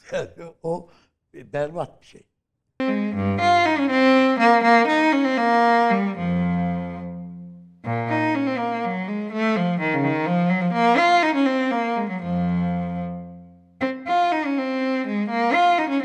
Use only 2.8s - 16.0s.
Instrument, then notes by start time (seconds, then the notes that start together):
cello
2.88 G#3
3.15 G2
3.40 F4
3.65 D#4
3.79 C#4
3.90 C4
4.39 A#3
4.63 A#3
4.88 D#4
5.12 C#4
5.25 C4
5.37 A#3
5.90 G3
6.18 F2 F3
7.85 A#2
8.09 D#4
8.35 C#4
8.47 C4
8.58 A#3
8.85 F#3
9.08 G#3
9.33 A3
9.56 F3
9.80 D#3
9.94 C#3
10.04 D#3
10.27 F3
10.50 F#3
10.61 F3
10.73 A#3
10.98 F4
11.23 D#4
11.35 C#4
11.46 C4
11.71 A#3
11.97 G#3
12.10 F#3
12.22 F2 F3
13.81 C4
14.07 F4
14.32 D#4
14.46 C#4
14.58 C4
15.07 G#3
15.29 A#3
15.54 F4
15.78 D#4
15.89 C#4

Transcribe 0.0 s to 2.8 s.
Yani o berbat bir şey.